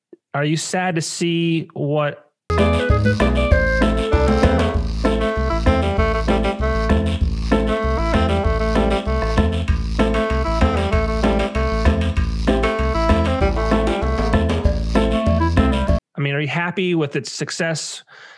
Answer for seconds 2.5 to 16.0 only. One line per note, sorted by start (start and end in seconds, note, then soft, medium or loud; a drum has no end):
2.50 2.77 E2 loud
2.58 2.80 B3 medium
2.58 2.80 E4 medium
2.58 2.80 G#4 medium
2.58 2.81 D5 loud
2.58 bombo rim medium
2.58 cowbell medium
2.58 high conga medium
2.58 short guiro medium
2.73 short guiro medium
2.79 2.89 B4 medium
2.89 3.14 G#2 medium
2.89 2.97 G#4 medium
2.89 bombo low medium
2.89 cowbell medium
2.89 long guiro medium
3.05 3.12 B4 medium
3.05 high conga medium
3.19 3.45 B1 loud
3.19 3.41 B3 medium
3.19 3.42 E4 medium
3.19 3.42 G#4 medium
3.19 3.28 D5 medium
3.19 bombo rim loud
3.19 cowbell medium
3.19 high conga medium
3.19 short guiro medium
3.35 3.53 D5 loud
3.35 short guiro medium
3.51 4.00 A1 loud
3.51 3.84 C5 medium
3.51 bombo low medium
3.51 cowbell loud
3.51 long guiro medium
3.80 4.03 C4 medium
3.80 4.03 E4 medium
3.80 4.03 A4 medium
3.80 4.59 A4 medium
3.80 bombo rim medium
3.80 cowbell medium
3.80 high conga medium
3.80 short guiro medium
3.97 short guiro medium
4.12 4.37 C2 medium
4.12 4.29 D4 loud
4.12 bombo low medium
4.12 cowbell medium
4.12 high timbale medium
4.12 long guiro medium
4.27 4.60 C4 medium
4.27 high conga medium
4.27 low timbale medium
4.42 4.68 E2 loud
4.42 4.64 C4 medium
4.42 4.65 E4 medium
4.42 4.65 B4 medium
4.42 bombo low medium
4.42 bombo rim medium
4.42 cowbell medium
4.42 high conga medium
4.42 low conga medium
4.42 low timbale medium
4.42 short guiro medium
4.58 4.74 A3 medium
4.58 low timbale loud
4.58 short guiro medium
4.74 5.23 A1 medium
4.74 bombo low medium
4.74 high conga soft
4.74 long guiro medium
5.04 5.26 C4 medium
5.04 5.26 E4 medium
5.04 5.27 A4 medium
5.04 bombo rim medium
5.04 high conga medium
5.04 short guiro medium
5.20 5.49 A3 medium
5.20 short guiro medium
5.36 5.48 C2 medium
5.36 high conga soft
5.36 long guiro medium
5.50 5.68 A1 medium
5.50 5.57 E4 medium
5.66 5.91 E2 medium
5.66 5.88 C4 medium
5.66 5.81 C4 loud
5.66 5.88 E4 medium
5.66 5.88 A4 medium
5.66 bombo low medium
5.66 bombo rim medium
5.66 high conga medium
5.66 short guiro medium
5.82 5.97 G3 medium
5.82 short guiro medium
5.97 6.47 A1 medium
5.97 6.12 A3 loud
5.97 bombo low medium
5.97 high conga soft
5.97 long guiro medium
6.14 6.21 A3 medium
6.27 6.36 G3 medium
6.27 6.50 C4 medium
6.27 6.50 E4 medium
6.27 6.50 A4 medium
6.27 bombo rim medium
6.27 high conga medium
6.27 short guiro medium
6.43 6.51 G3 medium
6.43 short guiro medium
6.59 6.71 C2 medium
6.59 6.89 A3 medium
6.59 high conga soft
6.59 long guiro medium
6.74 6.91 A1 medium
6.89 7.15 E2 medium
6.89 7.11 C4 medium
6.89 7.12 E4 medium
6.89 7.12 A4 medium
6.89 bombo low medium
6.89 bombo rim medium
6.89 high conga medium
6.89 short guiro medium
7.06 short guiro medium
7.21 7.70 A1 medium
7.21 bombo low medium
7.21 high conga soft
7.21 long guiro medium
7.51 7.73 C4 medium
7.51 7.74 E4 medium
7.51 7.74 A4 medium
7.51 bombo rim medium
7.51 high conga medium
7.51 short guiro medium
7.67 8.00 A3 medium
7.67 short guiro medium
7.83 7.95 C2 medium
7.83 high conga soft
7.83 long guiro medium
7.98 8.15 A1 medium
7.98 8.15 E4 medium
8.13 8.39 E2 loud
8.13 8.28 C4 medium
8.13 8.35 C4 medium
8.13 8.35 E4 medium
8.13 8.36 A4 medium
8.13 bombo low medium
8.13 bombo rim medium
8.13 high conga medium
8.13 short guiro medium
8.29 8.46 G3 medium
8.29 short guiro medium
8.44 8.94 A1 medium
8.44 8.60 A3 medium
8.44 bombo low medium
8.44 high conga soft
8.44 long guiro medium
8.60 8.78 A3 medium
8.75 8.90 G3 medium
8.75 8.97 C4 medium
8.75 8.97 E4 medium
8.75 8.98 A4 medium
8.75 bombo rim medium
8.75 high conga medium
8.75 short guiro medium
8.90 8.98 G3 medium
8.90 short guiro medium
9.05 9.19 C2 medium
9.05 9.35 A3 medium
9.05 high conga soft
9.05 long guiro medium
9.22 9.39 A1 medium
9.22 bombo rim medium
9.36 9.62 E2 loud
9.36 9.59 C4 medium
9.36 9.59 E4 soft
9.36 9.59 A4 medium
9.36 bombo low medium
9.36 bombo rim medium
9.36 high conga medium
9.36 short guiro medium
9.52 short guiro medium
9.68 10.18 A1 medium
9.68 bombo low medium
9.68 high conga soft
9.68 high timbale medium
9.68 long guiro medium
9.99 10.21 C4 medium
9.99 10.21 E4 medium
9.99 10.21 A4 medium
9.99 bombo rim medium
9.99 high conga medium
9.99 high timbale medium
9.99 short guiro medium
10.14 10.43 A3 medium
10.14 high timbale medium
10.14 short guiro medium
10.30 10.42 C2 medium
10.30 high conga soft
10.30 high timbale medium
10.30 long guiro medium
10.45 10.63 A1 medium
10.45 10.60 E4 medium
10.61 10.86 E2 medium
10.61 10.77 C4 medium
10.61 10.83 C4 medium
10.61 10.83 E4 medium
10.61 10.84 A4 medium
10.61 bombo low medium
10.61 bombo rim medium
10.61 high conga medium
10.61 high timbale medium
10.61 low timbale medium
10.61 short guiro medium
10.76 10.91 G3 medium
10.76 high timbale medium
10.76 short guiro medium
10.91 11.42 A1 loud
10.91 11.06 A3 medium
10.91 bombo low medium
10.91 high conga soft
10.91 high timbale medium
10.91 long guiro medium
11.08 11.22 A3 medium
11.23 11.37 G3 medium
11.23 11.45 C4 medium
11.23 11.46 E4 medium
11.23 11.46 A4 medium
11.23 bombo rim medium
11.23 high conga medium
11.23 high timbale medium
11.23 short guiro medium
11.39 11.46 G3 medium
11.39 high timbale medium
11.39 short guiro medium
11.55 11.67 C2 loud
11.55 11.84 A3 medium
11.55 high conga soft
11.55 high timbale medium
11.55 long guiro medium
11.71 11.87 A1 medium
11.85 12.10 E2 loud
11.85 12.07 C4 medium
11.85 12.07 E4 medium
11.85 12.08 A4 medium
11.85 bombo low medium
11.85 bombo rim medium
11.85 high conga medium
11.85 high timbale medium
11.85 short guiro medium
12.01 high timbale medium
12.01 short guiro medium
12.16 12.66 A1 loud
12.16 bombo low medium
12.16 high conga soft
12.16 high timbale medium
12.16 long guiro medium
12.47 12.69 C4 medium
12.47 12.69 E4 medium
12.47 12.70 G4 medium
12.47 bombo rim medium
12.47 high conga medium
12.47 high timbale medium
12.47 short guiro medium
12.63 12.92 A3 medium
12.63 high timbale medium
12.63 short guiro medium
12.78 12.91 C2 loud
12.78 high conga soft
12.78 high timbale medium
12.78 long guiro medium
12.94 13.11 A1 medium
12.94 13.28 E4 loud
13.09 13.34 E2 medium
13.09 13.31 C4 medium
13.09 13.31 E4 medium
13.09 13.31 A4 medium
13.09 bombo low medium
13.09 bombo rim medium
13.09 high conga medium
13.09 high timbale medium
13.09 short guiro medium
13.24 13.40 C4 medium
13.24 high timbale medium
13.24 short guiro medium
13.40 13.90 A1 medium
13.40 13.48 G3 medium
13.40 bombo low medium
13.40 high conga soft
13.40 high timbale medium
13.40 long guiro medium
13.56 13.85 A3 medium
13.56 high timbale medium
13.71 13.93 C4 medium
13.71 13.93 E4 medium
13.71 13.93 A4 medium
13.71 bombo rim medium
13.71 high conga medium
13.71 high timbale medium
13.71 short guiro medium
13.87 14.04 G3 medium
13.87 high timbale loud
13.87 short guiro medium
14.02 14.14 C2 medium
14.02 14.34 A3 medium
14.02 high conga soft
14.02 low timbale medium
14.02 long guiro medium
14.18 14.35 A1 medium
14.18 low timbale medium
14.33 14.58 E2 medium
14.33 14.55 C4 medium
14.33 14.55 E4 medium
14.33 14.55 A4 medium
14.33 bombo low medium
14.33 bombo rim medium
14.33 high conga medium
14.33 short guiro medium
14.49 low timbale medium
14.49 short guiro medium
14.64 15.14 A1 loud
14.64 bombo low medium
14.64 cowbell loud
14.64 high conga soft
14.64 long guiro medium
14.95 15.17 C4 medium
14.95 15.17 E4 medium
14.95 15.17 A4 medium
14.95 bombo rim medium
14.95 high conga medium
14.95 short guiro medium
15.11 15.39 A3 medium
15.11 short guiro medium
15.26 15.59 E2 medium
15.26 cowbell medium
15.26 high conga soft
15.26 low conga medium
15.26 long guiro medium
15.40 15.47 E4 medium
15.55 15.82 C2 medium
15.55 15.73 C4 medium
15.55 15.79 C4 medium
15.55 15.79 E4 medium
15.55 15.79 A4 medium
15.55 bombo low medium
15.55 bombo rim medium
15.55 high conga medium
15.55 short guiro medium
15.71 15.89 G3 medium
15.71 short guiro medium
15.87 15.99 A1 loud
15.87 15.99 A3 medium
15.87 bombo low medium
15.87 cowbell medium
15.87 high conga soft
15.87 low conga medium
15.87 long guiro medium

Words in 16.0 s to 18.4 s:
I mean, are you happy with its success